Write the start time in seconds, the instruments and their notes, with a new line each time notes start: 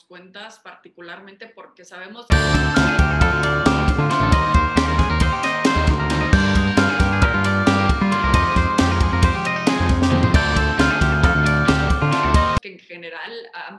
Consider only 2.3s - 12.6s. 2.31 picked electric bass D2, overdriven electric guitar D3 F3 A3 D4, clean electric guitar D3 D5, glockenspiel G6, kick, crash
2.54 clean electric guitar A4, muted overdriven electric guitar stroke, kick, snare, ride
2.58 clean electric guitar C4
2.75 picked electric bass D2, overdriven electric guitar D3 F3 A3 D4, clean electric guitar A3 F4, glockenspiel F6, snare, ride
2.79 clean electric guitar F4
2.87 clean electric guitar G#4
2.99 picked electric bass D2, clean electric guitar C4 G4, muted overdriven electric guitar stroke, kick, ride
3.11 clean electric guitar G#4
3.20 picked electric bass F2, clean electric guitar A4, glockenspiel F6, muted overdriven electric guitar stroke, kick, ride
3.32 picked electric bass D2, clean electric guitar F4
3.43 clean electric guitar A2 F4 D5, muted overdriven electric guitar stroke, ride
3.66 picked electric bass D2, overdriven electric guitar D3 F3 A3 D4, clean electric guitar C4 G4, glockenspiel D6, snare, ride
3.88 muted overdriven electric guitar stroke, kick, ride
3.98 picked electric bass D3, clean electric guitar F4
4.10 overdriven electric guitar D3 F3 A3 D4, clean electric guitar D3, glockenspiel C6, snare, ride
4.20 picked electric bass A1, clean electric guitar A4
4.32 picked electric bass D#2, clean electric guitar D#2 D#5, overdriven electric guitar D#3 G3 C4 D#4, glockenspiel C6, kick, ride
4.54 picked electric bass D#2, clean electric guitar A#3 C5, muted overdriven electric guitar stroke, kick, ride
4.76 picked electric bass D#2, overdriven electric guitar D#3 G3 C4 D#4, clean electric guitar C4 G4, snare, ride
4.88 clean electric guitar A#4
4.98 clean electric guitar G#3 G#4, muted overdriven electric guitar stroke, kick, snare, ride
5.10 picked electric bass D#2, clean electric guitar A#3 A#4
5.20 clean electric guitar D#4 C5, muted overdriven electric guitar stroke, kick, ride
5.33 clean electric guitar G4
5.43 clean electric guitar D#2 C4 D#5, muted overdriven electric guitar stroke, snare, ride
5.65 overdriven electric guitar D#3 G3 C4 D#4, clean electric guitar G#3 C5, snare, ride
5.76 picked electric bass D#2, clean electric guitar A#3
5.87 picked electric bass D2, muted overdriven electric guitar stroke, kick, snare, ride
6.00 clean electric guitar A#4
6.10 clean electric guitar D#2, overdriven electric guitar D#3 G3 C4 D#4, snare, ride
6.21 clean electric guitar D#5
6.33 picked electric bass G2, clean electric guitar G2 D5, overdriven electric guitar D3 G3 A#3 D4, glockenspiel G6, kick, crash
6.54 clean electric guitar G#3 A#4, muted overdriven electric guitar stroke, kick, ride
6.67 clean electric guitar A#3
6.77 picked electric bass G2, overdriven electric guitar D3 G3 A#3 D4, clean electric guitar G3 F4, glockenspiel F6, snare, ride
6.89 clean electric guitar G#4
7.00 picked electric bass G2, clean electric guitar A#3 G4, muted overdriven electric guitar stroke, kick, snare, ride
7.13 clean electric guitar G#4
7.22 picked electric bass A#2, clean electric guitar G4 A#4, glockenspiel F6, muted overdriven electric guitar stroke, kick, ride
7.34 picked electric bass G2, clean electric guitar F4
7.44 clean electric guitar G2 F4 D5, muted overdriven electric guitar stroke, ride
7.66 picked electric bass G2, overdriven electric guitar D3 G3 A#3 D4, clean electric guitar G#3 G4, glockenspiel D6, snare, ride
7.79 clean electric guitar A#3
7.89 muted overdriven electric guitar stroke, kick, ride
8.01 picked electric bass G3, clean electric guitar F4
8.11 clean electric guitar G2, overdriven electric guitar D3 G3 A#3 D4, glockenspiel C6, ride
8.24 picked electric bass C2, clean electric guitar A#4, glockenspiel D6
8.34 clean electric guitar F2 F3 G#3 D#4 G4 D#5, picked electric bass F2, overdriven electric guitar C3 F3 G#3 C4, glockenspiel C6, kick, ride
8.56 picked electric bass F2, clean electric guitar G#3 C5, muted overdriven electric guitar stroke, kick, snare, ride
8.78 picked electric bass F2, overdriven electric guitar C3 F3 G#3 C4, clean electric guitar F3 C4 G4, snare, ride
8.91 clean electric guitar D#4 A#4
9.00 clean electric guitar G#3 G#4, muted overdriven electric guitar stroke, kick, ride
9.13 picked electric bass F2, clean electric guitar A#4
9.22 clean electric guitar G4 C5, muted overdriven electric guitar stroke, kick, ride
9.35 clean electric guitar G4
9.45 clean electric guitar C3 C4 D#5, muted overdriven electric guitar stroke, ride
9.56 clean electric guitar D#4
9.67 overdriven electric guitar C3 F3 G#3 C4, clean electric guitar G#3 G#4, snare, ride
9.80 picked electric bass F2
9.89 picked electric bass F2, muted overdriven electric guitar stroke, kick, snare, ride
10.02 clean electric guitar G4, snare
10.11 clean electric guitar F2, overdriven electric guitar C3 F3 G#3 C4, mid tom
10.23 clean electric guitar C5, floor tom
10.34 picked electric bass D2, overdriven electric guitar D3 F3 A3 D4, clean electric guitar D3 A3 C4 F4 A4 D5, glockenspiel G6, kick, crash, ride
10.56 clean electric guitar C4 A4, muted overdriven electric guitar stroke, kick, ride
10.78 picked electric bass D2, overdriven electric guitar D3 F3 A3 D4, clean electric guitar A3 F4, glockenspiel F6, snare, ride
10.91 clean electric guitar G#4
11.01 picked electric bass D2, clean electric guitar C4 G4, muted overdriven electric guitar stroke, kick, snare, ride
11.12 clean electric guitar G#4
11.24 picked electric bass F2, clean electric guitar A4, glockenspiel F6, muted overdriven electric guitar stroke, kick, snare, ride
11.34 picked electric bass D2, clean electric guitar F4
11.44 clean electric guitar A2 F4 D5, muted overdriven electric guitar stroke, ride
11.67 picked electric bass D2, overdriven electric guitar D3 F3 A3 D4, clean electric guitar C4 G4, glockenspiel D6, snare, ride
11.90 muted overdriven electric guitar stroke, kick, ride
12.02 picked electric bass D3, clean electric guitar F4
12.11 overdriven electric guitar D3 F3 A3 D4, clean electric guitar D3, glockenspiel C6, snare, ride
12.23 picked electric bass D2, clean electric guitar A4
12.34 picked electric bass D#2, clean electric guitar D#2 D#3 A#3 D#5, overdriven electric guitar D#3 G3 C4 D#4, glockenspiel C6, kick, ride
12.38 clean electric guitar C4 D#4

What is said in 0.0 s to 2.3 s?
cuentas, particularmente porque sabemos